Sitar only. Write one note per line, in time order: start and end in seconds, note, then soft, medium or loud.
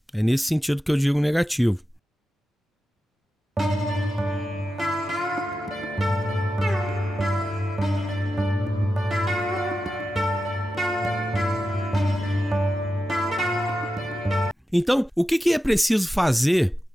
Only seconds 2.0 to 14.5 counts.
3.59 4.44 D4 medium
3.89 4.16 D5 soft
4.79 5.09 E4 medium
5.09 5.20 E4 medium
5.20 5.64 F4 medium
5.71 5.97 D5 soft
6.01 6.61 A4 medium
6.29 6.56 D5 soft
6.61 7.20 F4 medium
7.21 7.74 E4 medium
7.81 8.64 D4 medium
8.09 8.35 D5 soft
8.38 8.65 D5 soft
8.98 9.24 D5 soft
9.11 9.26 E4 medium
9.27 9.97 F4 medium
9.56 9.84 D5 soft
9.86 10.13 D5 soft
10.16 10.76 A4 medium
10.45 10.72 D5 soft
10.77 11.35 F4 medium
11.05 11.32 D5 soft
11.35 11.95 E4 medium
11.94 12.78 D4 medium
12.23 12.50 D5 soft
13.10 13.31 E4 medium
13.31 13.38 A4 medium
13.38 13.94 F4 medium
13.98 14.25 D5 soft
14.31 14.51 A4 medium